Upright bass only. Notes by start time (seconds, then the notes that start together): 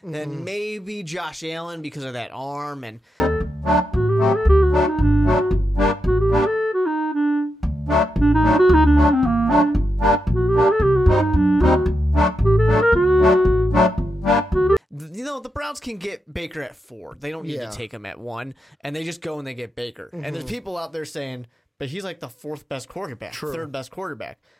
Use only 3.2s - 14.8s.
Already playing: D#2
3.40 D2
3.93 A1
4.45 D2
4.98 G#1
5.51 G1
6.04 A1
7.63 D2
8.16 A1
8.69 D2
9.23 G#1
9.75 G1
10.27 A#1
10.80 C2
11.06 G2
11.33 F#2
11.60 D#2
11.86 D2
12.39 A1
12.92 D2
13.45 A1
13.98 G1
14.52 D2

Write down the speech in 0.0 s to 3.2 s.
Then maybe Josh Allen because of that arm and